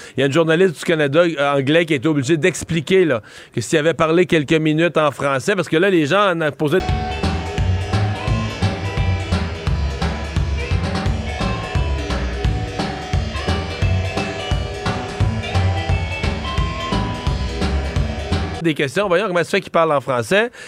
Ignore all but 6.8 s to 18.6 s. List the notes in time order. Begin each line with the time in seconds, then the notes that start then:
6.87 D2 D3 A3 D4 F#4, kick, ride
7.10 A3 D4 F#4 A4, muted upright bass stroke, ride
7.22 E2 D3 A3 D4 F#4, snare, ride
7.45 A3 D4 F#4, muted upright bass stroke, ride
7.57 F#2 D3 A3 D4 F#4, kick, ride
7.79 A3 D4 F#4, muted upright bass stroke, ride
7.92 G#2 D3 A3 D4 F#4, snare, ride
8.14 A3 D4 E4 F#4 C5, muted upright bass stroke, ride
8.25 A2 E3 A3 C#4 E4 C5, kick, ride
8.48 A3 C#4 E4 A4, muted upright bass stroke, ride
8.61 G2 A2 E3 A3 C#4 E4 A4, snare, ride
8.84 A3 C#4 E4 G4, muted upright bass stroke, ride
8.96 F#2 E3 A3 C#4 E4 G4, kick, ride
9.18 A3 C#4 E4 A4, muted upright bass stroke, ride
9.30 E2 A2 E3 A3 C#4 E4, snare, ride
9.53 A3 C#4 E4, muted upright bass stroke, ride
9.66 C#2 A2 E3 A3 C#4 E4, kick, ride
9.88 A3 C#4 E4, ride
10.00 D2 A2 E3 A3 C#4 E4, snare, ride
10.23 A3 C#4 E4, muted upright bass stroke, ride
10.35 C#2 E3 A3 C#4 E4, kick, ride
10.58 A3 C#4 E4 C5, muted upright bass stroke, ride
10.69 E2 A2 E3 A3 C#4 E4, kick, snare
10.83 snare
10.92 A3 C#4 E4, muted upright bass stroke, snare
11.05 D2 D3 A3 D4 F#4, kick, ride
11.27 A3 D4 F#4 A4, muted upright bass stroke, ride
11.39 A1 D3 A3 D4 F#4 C5, snare, ride
11.61 A3 D4 F#4 A4, muted upright bass stroke, ride
11.74 C#2 D3 A3 D4 E4 F#4, kick, ride
11.97 A3 D4 F#4, muted upright bass stroke, ride
12.09 B1 D3 A3 D4 F#4, snare, ride
12.31 A3 D4 F#4, muted upright bass stroke, ride
12.43 A1 D3 A3 D4 F#4, kick, ride
12.66 A3 D4 F#4, muted upright bass stroke, ride
12.77 C#2 D3 A3 D4 F#4, snare, ride
13.01 A3 D4 F#4, muted upright bass stroke, ride
13.13 D2 D3 A3 D4 F#4, kick, ride
13.34 A3 D4 F#4 D5, muted upright bass stroke, ride
13.47 E2 D3 A3 D4 F#4 D5, snare, ride
13.70 A3 D4 F#4 D5, muted upright bass stroke, snare, ride
13.81 F#2 D3 A3 D4 F#4 C5 E5, kick, ride
14.04 A3 D4 F#4 C5 E5, muted upright bass stroke, ride
14.16 G2 D3 A3 D4 F#4 C5 E5, snare, ride
14.38 A3 D4 F#4 D5, muted upright bass stroke, ride
14.51 A2 D3 A3 D4 F#4, kick, ride
14.73 A3 D4 F#4, muted upright bass stroke, ride
14.86 B2 D3 A3 D4 F#4, snare, ride
15.06 A3 D4 F#4, muted upright bass stroke, snare, ride
15.19 A2 E3 A3 C#4 E4, kick, ride
15.42 A3 C#4 E4 E5 G5, muted upright bass stroke, ride
15.54 F#2 A2 E3 A3 C#4 E4 E5 G5, snare, ride
15.76 A3 C#4 E4 E5 G5, muted upright bass stroke, ride
15.87 E2 E3 A3 C#4 E4 C#5 A5, kick, ride
16.10 A3 C#4 E4 C#5 A5, muted upright bass stroke, ride
16.21 D2 A2 E3 A3 C#4 E4 C#5 A5, kick, snare, ride
16.44 A3 C#4 E4 E5 C6, muted upright bass stroke, snare, ride
16.56 E2 B2 E3 G#3 B3 E4 E5 C6, kick, ride
16.79 E3 G#3 B3 E4 E5 C6, muted upright bass stroke, ride
16.91 A1 E2 B2 E3 G#3 B3 E4 B5, snare, ride
17.14 E3 G#3 B3 E4, muted upright bass stroke, ride
17.26 B1 E3 G#3 B3 E4, kick, ride
17.48 E3 G#3 B3 E4, muted upright bass stroke, ride
17.61 C#2 E2 B2 E3 G#3 B3 E4, snare, ride
17.83 E3 G#3 B3 E4, muted upright bass stroke, snare, ride
17.96 D2 D3 A3 D4 F#4, kick, ride
18.18 A3 D4 F#4, muted upright bass stroke, ride
18.30 E2 D3 A3 D4 F#4, snare, ride
18.52 A3 D4 F#4, muted upright bass stroke, ride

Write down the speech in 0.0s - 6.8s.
il y a une journaliste du Canada anglais qui a été obligée d'expliquer là, que s'il avait parlé quelques minutes en français, parce que là, les gens en posaient